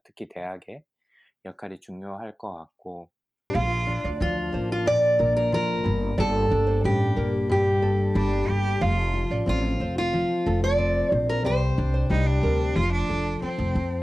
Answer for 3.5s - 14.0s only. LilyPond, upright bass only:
\new Staff \with { instrumentName = "Upright bass" } { \clef bass \time 4/4 \key f \mixolydian \tempo 4 = 91 bes,,8. d,16 d,8 a,,8. r16 bes,,4 g,,8 | g,,8 g,,8 a,,8 bes,,4 g,,8 g,,8 g,,8 | f,,8. a,,16 a,,8 f,,8. r16 f,,4 bes,,8 | c,8 c,8 c,8 d,8 f,,8 f,,8 r16 f,,16 f,8 | }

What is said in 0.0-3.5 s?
특히 대학의 역할이 중요할 것 같고